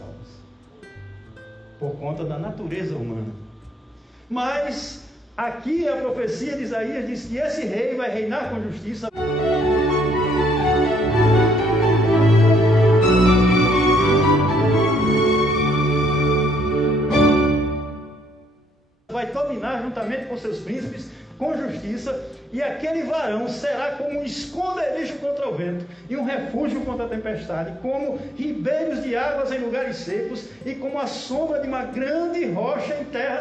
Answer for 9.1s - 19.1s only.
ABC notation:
X:1
M:4/4
L:1/16
Q:1/4=122
K:D
V:1 name="Violin section"
f2 e f a2 c'2 b2 a2 f2 e2 | a2 f2 g2 a2 e6 z2 | e'2 d'2 d'2 c'2 d'2 b2 a2 c'2 | c'4 d'8- d'2 z2 |
d'2 z12 z2 |]
V:2 name="Violin section"
f2 e f a2 c'2 b2 a2 f2 e2 | a2 f2 g2 a2 e6 z2 | e'2 d'2 d'2 c'2 d'2 b2 a2 c'2 | c'4 d'8- d'2 z2 |
d2 z12 z2 |]
V:3 name="Cello section"
F12 A4 | F8 E4 A4 | F8 G4 E4 | F12- F2 z2 |
D,,2 z12 z2 |]
V:4 name="Viola section"
[FA] [DF] [FA] [DF] [FA] [DF] [FA] [DF] [FA] [DF] [FA] [DF] [FA] [DF] [FA] [DF] | [EG] [CA] [EG] [CA] [EG] [CA] [EG] [CA] [EG] [CA] [EG] [CA] [EG] [CA] [EG] [CA] | [DF] [B,D] [DF] [B,D] [DF] [B,D] [DF] [B,D] [DE] [B,D] [DE] [B,D] [EG] [CA] [EG] [CA] | [A,F] [DA] [A,F] [DA] [A,F] [DA] [A,F] [DA] [A,F] [DA] [A,F] [DA] [A,F] [DA] [A,F] [DA] |
[DF]2 z12 z2 |]
V:5 name="Double bass section" clef=bass
D,,4 D,,4 D,,4 D,,4 | A,,,4 A,,,4 A,,,4 A,,,4 | B,,,4 B,,,4 G,,,4 A,,,4 | D,,4 D,,4 D,,4 D,,4 |
D,,2 z12 z2 |]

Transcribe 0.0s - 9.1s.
almas, por conta da natureza humana. Mas aqui a profecia de Isaías diz que esse rei vai reinar com justiça,